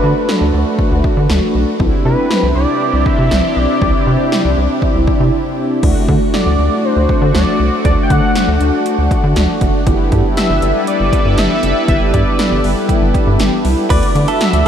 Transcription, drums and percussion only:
0.29 snare
0.79 kick
1.04 kick
1.30 snare
1.80 kick
2.31 snare
3.06 kick
3.31 snare
3.82 kick
4.32 snare
4.82 kick
5.07 kick
5.83 kick, crash
6.08 kick
6.34 snare
7.09 kick
7.35 snare
7.85 kick, closed hi-hat
8.10 kick, closed hi-hat
8.35 snare, closed hi-hat
8.61 closed hi-hat
8.86 closed hi-hat
9.11 kick, closed hi-hat
9.36 snare, closed hi-hat
9.61 kick, closed hi-hat
9.87 kick, closed hi-hat
10.12 kick, closed hi-hat
10.37 snare, closed hi-hat
10.62 closed hi-hat
10.87 closed hi-hat
11.13 kick, closed hi-hat
11.38 snare, closed hi-hat
11.63 closed hi-hat
11.88 kick, closed hi-hat
12.14 kick, closed hi-hat
12.39 snare, closed hi-hat
12.64 open hi-hat
12.89 kick, closed hi-hat
13.14 kick, closed hi-hat
13.39 snare, closed hi-hat
13.65 open hi-hat
13.90 kick, closed hi-hat, crash
14.03 closed hi-hat
14.16 closed hi-hat
14.28 closed hi-hat
14.41 snare, closed hi-hat
14.53 closed hi-hat

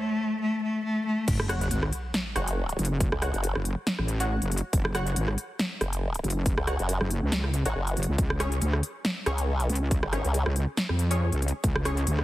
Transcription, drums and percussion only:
1.28 kick, closed hi-hat, crash
1.40 cross-stick
1.49 cross-stick, closed hi-hat
1.61 closed hi-hat
1.71 closed hi-hat
1.83 cross-stick
1.93 closed hi-hat
2.14 snare, closed hi-hat
2.36 cross-stick, closed hi-hat
2.48 closed hi-hat
2.69 closed hi-hat
2.79 closed hi-hat
2.85 closed hi-hat
3.00 kick, closed hi-hat
3.12 cross-stick
3.22 cross-stick, closed hi-hat
3.34 closed hi-hat
3.44 closed hi-hat
3.55 cross-stick
3.65 closed hi-hat
3.87 snare, closed hi-hat
3.99 cross-stick
4.08 closed hi-hat
4.20 closed hi-hat
4.42 closed hi-hat
4.52 closed hi-hat
4.57 closed hi-hat
4.73 kick, closed hi-hat
4.85 cross-stick
4.95 cross-stick, closed hi-hat
5.07 closed hi-hat
5.16 closed hi-hat
5.28 cross-stick
5.38 closed hi-hat
5.59 snare, closed hi-hat
5.81 cross-stick, closed hi-hat
5.93 closed hi-hat
6.14 closed hi-hat
6.24 closed hi-hat
6.30 closed hi-hat
6.46 kick, closed hi-hat
6.58 cross-stick
6.67 cross-stick, closed hi-hat
6.79 closed hi-hat
6.89 closed hi-hat
7.01 cross-stick
7.10 closed hi-hat
7.32 snare, closed hi-hat
7.44 cross-stick
7.54 closed hi-hat
7.65 closed hi-hat
7.87 closed hi-hat
7.97 closed hi-hat
8.03 closed hi-hat
8.18 kick, closed hi-hat
8.30 cross-stick
8.40 cross-stick, closed hi-hat
8.52 closed hi-hat
8.62 closed hi-hat
8.73 cross-stick
8.83 closed hi-hat
9.05 snare, closed hi-hat
9.26 cross-stick, closed hi-hat
9.38 closed hi-hat
9.60 closed hi-hat
9.69 closed hi-hat
9.75 closed hi-hat
9.91 kick, closed hi-hat
10.03 cross-stick
10.13 cross-stick, closed hi-hat
10.24 closed hi-hat
10.34 closed hi-hat
10.46 cross-stick
10.56 closed hi-hat
10.77 snare, closed hi-hat
10.89 cross-stick
10.99 closed hi-hat
11.11 closed hi-hat
11.32 closed hi-hat
11.42 closed hi-hat
11.48 closed hi-hat
11.64 kick, closed hi-hat
11.76 cross-stick
11.85 cross-stick, closed hi-hat
11.97 closed hi-hat
12.07 closed hi-hat
12.19 cross-stick

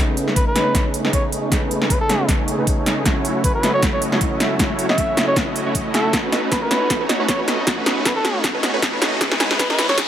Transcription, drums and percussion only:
0.17 closed hi-hat
0.28 snare
0.36 kick, closed hi-hat
0.56 snare, closed hi-hat
0.75 kick, snare, closed hi-hat
0.94 closed hi-hat
1.05 snare
1.13 kick, closed hi-hat
1.32 closed hi-hat
1.52 kick, snare, closed hi-hat
1.71 closed hi-hat
1.82 snare
1.90 kick, closed hi-hat
2.09 snare, closed hi-hat
2.29 kick, snare, closed hi-hat
2.48 closed hi-hat
2.67 kick, closed hi-hat
2.86 snare, closed hi-hat
3.06 kick, snare, closed hi-hat
3.25 closed hi-hat
3.44 kick, closed hi-hat
3.63 snare, closed hi-hat
3.82 kick, snare, closed hi-hat
4.02 closed hi-hat
4.12 snare
4.21 kick, closed hi-hat
4.40 snare, closed hi-hat
4.59 kick, snare, closed hi-hat
4.79 closed hi-hat
4.89 snare
4.98 kick, closed hi-hat
5.17 snare, closed hi-hat
5.36 kick, snare, closed hi-hat
5.56 closed hi-hat
5.75 kick, closed hi-hat
5.94 snare, closed hi-hat
6.13 kick, snare, closed hi-hat
6.32 snare, closed hi-hat
6.52 kick, snare, closed hi-hat
6.71 snare, closed hi-hat
6.90 kick, snare, closed hi-hat
7.09 snare, closed hi-hat
7.28 kick, snare, closed hi-hat
7.48 snare, closed hi-hat
7.67 kick, snare, closed hi-hat
7.86 snare, closed hi-hat
8.05 kick, snare, closed hi-hat
8.25 snare, closed hi-hat
8.44 kick, snare, closed hi-hat
8.63 snare, closed hi-hat
8.82 kick, snare, closed hi-hat
9.02 snare, closed hi-hat
9.21 kick, snare, closed hi-hat
9.32 snare
9.40 snare, closed hi-hat
9.51 snare
9.59 kick, snare, closed hi-hat
9.70 snare
9.79 snare, closed hi-hat
9.89 snare
9.98 kick, snare, closed hi-hat

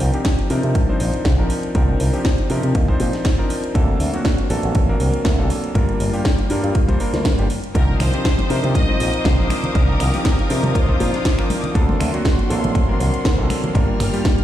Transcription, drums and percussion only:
0.00 open hi-hat
0.14 closed hi-hat
0.25 kick, snare, closed hi-hat
0.39 closed hi-hat
0.50 open hi-hat
0.63 closed hi-hat
0.75 kick, closed hi-hat
1.00 open hi-hat
1.14 closed hi-hat
1.25 kick, snare, closed hi-hat
1.50 open hi-hat
1.63 closed hi-hat
1.75 kick, closed hi-hat
2.00 open hi-hat
2.14 open hi-hat
2.25 kick, snare, closed hi-hat
2.38 closed hi-hat
2.50 open hi-hat
2.63 closed hi-hat
2.75 kick, closed hi-hat
2.88 kick
3.00 open hi-hat
3.13 snare, closed hi-hat
3.25 kick, snare, closed hi-hat
3.50 open hi-hat
3.64 closed hi-hat
3.75 kick, closed hi-hat
4.00 open hi-hat
4.14 closed hi-hat
4.25 kick, snare, closed hi-hat
4.38 closed hi-hat
4.50 open hi-hat
4.63 closed hi-hat
4.75 kick, closed hi-hat
5.00 open hi-hat
5.14 closed hi-hat
5.25 kick, snare, closed hi-hat
5.50 open hi-hat
5.64 closed hi-hat
5.75 kick, closed hi-hat
5.89 closed hi-hat
6.00 open hi-hat
6.14 open hi-hat
6.25 kick, snare, closed hi-hat
6.38 closed hi-hat
6.50 open hi-hat
6.64 closed hi-hat
6.75 kick, closed hi-hat
6.88 kick, closed hi-hat
7.00 open hi-hat
7.14 snare, closed hi-hat
7.25 kick, snare, closed hi-hat
7.39 closed hi-hat
7.50 open hi-hat
7.64 closed hi-hat
7.75 kick, closed hi-hat
8.00 finger snap, open hi-hat, muted conga, low conga
8.14 closed hi-hat
8.25 kick, snare, closed hi-hat
8.38 closed hi-hat, muted conga
8.50 open hi-hat
8.63 closed hi-hat, high conga, low conga
8.75 kick, closed hi-hat
8.88 muted conga
9.00 open hi-hat
9.14 closed hi-hat
9.25 kick, snare, closed hi-hat, muted conga
9.50 finger snap, open hi-hat, high conga
9.63 closed hi-hat, low conga
9.75 kick, closed hi-hat, muted conga
10.00 finger snap, open hi-hat, low conga
10.14 open hi-hat, muted conga
10.25 kick, snare, closed hi-hat
10.39 closed hi-hat
10.50 open hi-hat
10.63 closed hi-hat, muted conga, high conga, low conga
10.75 kick, closed hi-hat
10.89 kick
11.00 open hi-hat, muted conga
11.14 snare, closed hi-hat
11.25 kick, snare, closed hi-hat
11.39 finger snap
11.50 open hi-hat, muted conga, high conga
11.63 closed hi-hat, low conga
11.75 kick, closed hi-hat
11.89 muted conga
12.00 finger snap, open hi-hat, low conga
12.14 closed hi-hat
12.25 kick, snare, closed hi-hat
12.38 closed hi-hat, muted conga
12.50 open hi-hat
12.63 closed hi-hat, high conga, low conga
12.75 kick, closed hi-hat, muted conga
13.00 open hi-hat
13.14 closed hi-hat
13.25 kick, snare, closed hi-hat, muted conga
13.50 finger snap, open hi-hat, high conga
13.64 closed hi-hat, muted conga, low conga
13.75 kick, closed hi-hat
14.00 finger snap, open hi-hat, low conga
14.14 open hi-hat, muted conga
14.25 kick, snare, closed hi-hat
14.38 closed hi-hat

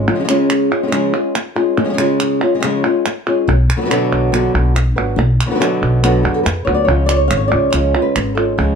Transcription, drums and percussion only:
0.29 clap
0.50 clap
0.92 clap
1.35 clap
1.98 clap
2.20 clap
2.63 clap
3.06 clap
3.70 clap
3.91 clap
4.34 clap
4.76 clap
5.41 clap
5.62 clap
6.04 clap
6.46 clap
7.09 clap
7.31 clap
7.73 clap
8.16 clap

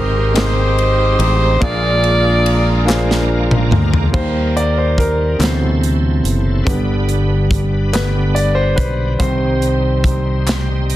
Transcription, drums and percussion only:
0.35 snare, clap, ride
0.79 ride
1.20 ride
1.62 kick, ride
2.04 ride
2.46 ride
2.89 snare, clap
3.11 snare
3.51 mid tom
3.72 mid tom
3.94 floor tom
4.14 kick, crash
4.57 closed hi-hat
4.98 kick, closed hi-hat
5.41 snare, clap, closed hi-hat
5.83 closed hi-hat
6.25 closed hi-hat
6.67 kick, closed hi-hat
7.09 closed hi-hat
7.51 kick, closed hi-hat
7.93 snare, clap, closed hi-hat
8.36 closed hi-hat
8.78 kick, closed hi-hat
9.20 kick, closed hi-hat
9.62 closed hi-hat
10.04 kick, closed hi-hat
10.47 snare, clap, closed hi-hat
10.90 closed hi-hat

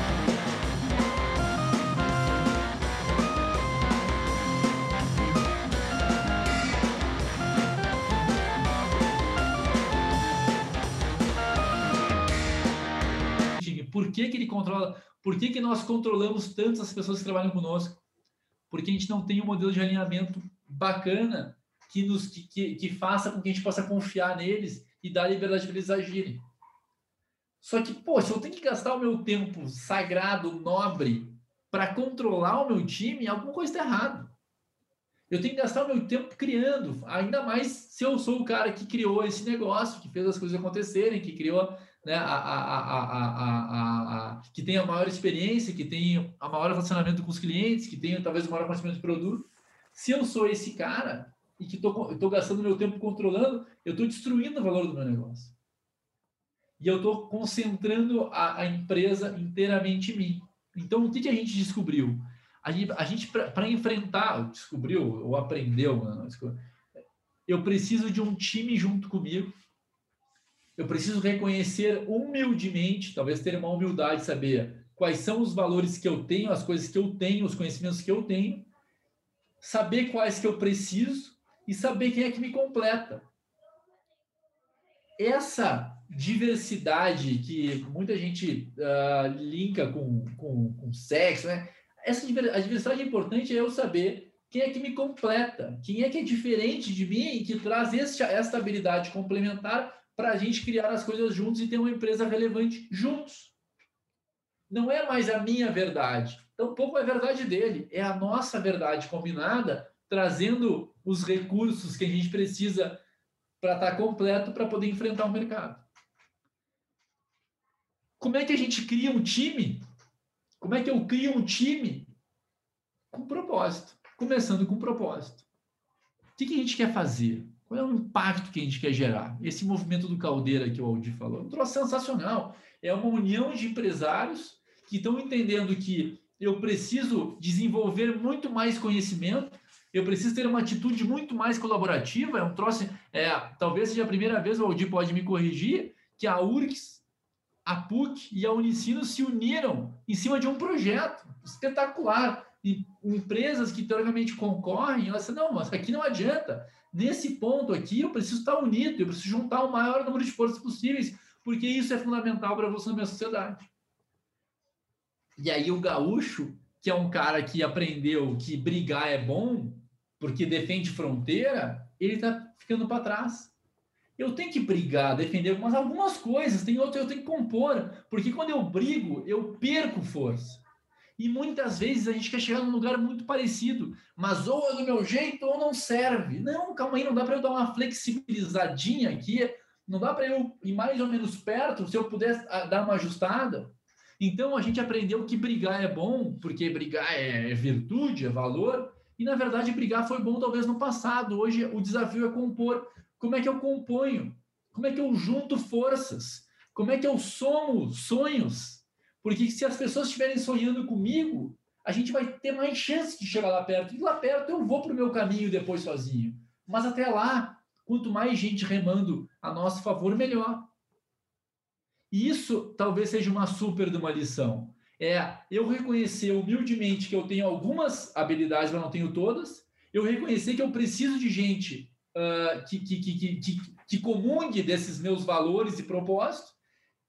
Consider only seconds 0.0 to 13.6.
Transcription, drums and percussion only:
0.09 kick
0.27 snare, open hi-hat
0.46 snare
0.63 kick, open hi-hat
0.90 kick
0.99 snare, open hi-hat
1.17 kick
1.36 kick, open hi-hat
1.73 snare, open hi-hat
2.00 kick
2.09 kick, open hi-hat
2.27 kick
2.46 snare, open hi-hat
2.55 kick
2.82 kick, open hi-hat
3.09 kick
3.18 snare, open hi-hat
3.36 kick
3.54 kick, open hi-hat
3.82 kick
3.90 snare, open hi-hat
4.09 kick
4.27 kick, open hi-hat
4.63 snare, open hi-hat
4.91 kick
4.99 kick, open hi-hat
5.18 kick
5.35 snare, open hi-hat
5.45 kick
5.71 kick, open hi-hat
6.00 kick
6.09 snare, open hi-hat
6.28 kick
6.46 kick, crash
6.73 kick
6.83 snare, open hi-hat
7.01 kick
7.20 kick, open hi-hat
7.57 snare, open hi-hat
7.84 kick
7.93 kick, open hi-hat
8.10 kick
8.28 snare, open hi-hat
8.37 kick
8.65 kick, open hi-hat
8.92 kick
9.00 snare, open hi-hat
9.19 kick
9.37 kick, open hi-hat
9.65 kick
9.74 snare, open hi-hat
9.92 kick
10.11 kick, open hi-hat
10.47 snare, open hi-hat
10.74 kick
10.83 kick, open hi-hat
11.01 kick
11.20 snare, open hi-hat
11.29 kick
11.56 kick, open hi-hat
11.93 snare
12.10 floor tom
12.28 kick, crash
12.47 kick
12.64 snare, crash
13.01 kick, crash
13.20 kick
13.39 snare, crash

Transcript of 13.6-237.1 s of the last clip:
time. Por que, que ele controla? Por que, que nós controlamos tanto as pessoas que trabalham conosco? Porque a gente não tem um modelo de alinhamento bacana que nos que, que, que faça com que a gente possa confiar neles e dar liberdade para eles agirem. Só que, pô, se eu tenho que gastar o meu tempo sagrado, nobre, para controlar o meu time, alguma coisa está errada. Eu tenho que gastar o meu tempo criando, ainda mais se eu sou o cara que criou esse negócio, que fez as coisas acontecerem, que criou, né, a, a, a, que tem a maior experiência, que tem a maior relacionamento com os clientes, que tem talvez o maior conhecimento do produto. Se eu sou esse cara e que estou gastando meu tempo controlando, eu estou destruindo o valor do meu negócio. E eu estou concentrando a, a empresa inteiramente em mim. Então, o que, que a gente descobriu? A gente, a gente para enfrentar, descobriu ou aprendeu, eu preciso de um time junto comigo. Eu preciso reconhecer humildemente, talvez ter uma humildade, saber quais são os valores que eu tenho, as coisas que eu tenho, os conhecimentos que eu tenho, saber quais que eu preciso e saber quem é que me completa. Essa diversidade que muita gente uh, linka com, com, com sexo, né? Essa adversidade é importante é eu saber quem é que me completa, quem é que é diferente de mim e que traz essa habilidade complementar para a gente criar as coisas juntos e ter uma empresa relevante juntos. Não é mais a minha verdade, tampouco é a verdade dele, é a nossa verdade combinada, trazendo os recursos que a gente precisa para estar tá completo para poder enfrentar o mercado. Como é que a gente cria um time como é que eu crio um time com propósito? Começando com propósito. O que, que a gente quer fazer? Qual é o impacto que a gente quer gerar? Esse movimento do Caldeira que o Aldi falou, um troço sensacional. É uma união de empresários que estão entendendo que eu preciso desenvolver muito mais conhecimento, eu preciso ter uma atitude muito mais colaborativa. É um troço, é, talvez seja a primeira vez, o Aldir pode me corrigir, que a URGS, a PUC e a Unicino se uniram em cima de um projeto espetacular. E empresas que teoricamente concorrem, elas não, mas aqui não adianta. Nesse ponto aqui, eu preciso estar unido, eu preciso juntar o maior número de forças possíveis, porque isso é fundamental para a evolução da minha sociedade. E aí o gaúcho, que é um cara que aprendeu que brigar é bom, porque defende fronteira, ele está ficando para trás. Eu tenho que brigar, defender algumas, coisas, tem outras eu tenho que compor, porque quando eu brigo, eu perco força. E muitas vezes a gente quer chegar num lugar muito parecido, mas ou é do meu jeito ou não serve. Não, calma aí, não dá para eu dar uma flexibilizadinha aqui, não dá para eu ir mais ou menos perto, se eu puder ah, dar uma ajustada. Então a gente aprendeu que brigar é bom, porque brigar é, é virtude, é valor, e na verdade brigar foi bom talvez no passado. Hoje o desafio é compor. Como é que eu componho? Como é que eu junto forças? Como é que eu somo sonhos? Porque se as pessoas estiverem sonhando comigo, a gente vai ter mais chance de chegar lá perto. E lá perto eu vou para o meu caminho depois sozinho. Mas até lá, quanto mais gente remando a nosso favor, melhor. E isso talvez seja uma super de uma lição. É eu reconhecer humildemente que eu tenho algumas habilidades, mas não tenho todas. Eu reconhecer que eu preciso de gente uh, que, que, que, que, que comungue desses meus valores e propósitos.